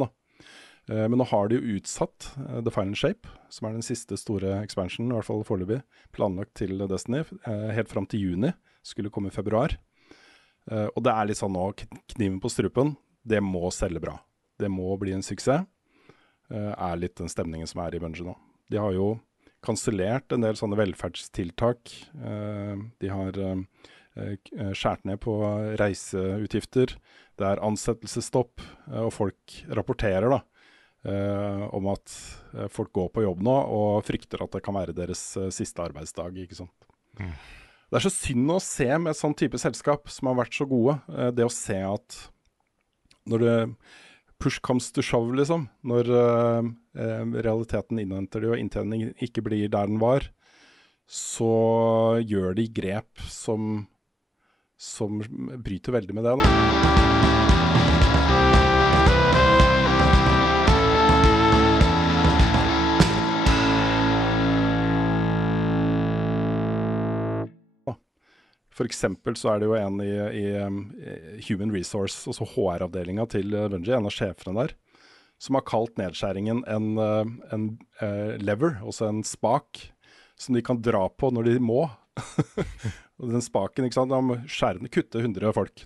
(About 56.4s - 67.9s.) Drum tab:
CC |----------------|----------------|----------------|---x------------|
SD |----------------|----------------|----------------|o---------------|
T2 |----------o-----|----------------|----------------|----------------|
FT |o--o--o----o-o--|o--o--o----o-o--|o--o--o----o-o--|----------------|
BD |o---o---o---o---|o---o---o---o---|o---o---o---o---|o--o------------|

CC |----------------|
SD |----------------|
T2 |----------------|
FT |----------------|
BD |----------------|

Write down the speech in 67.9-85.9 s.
da. Eksempel så er det jo en i, i um, Human Resource, altså HR-avdelinga til Bunji, en av sjefene der, som har kalt nedskjæringen en, uh, en uh, lever, altså en spak, som de kan dra på når de må. og den spaken, ikke sant, de må skjære den, kutte 100 folk.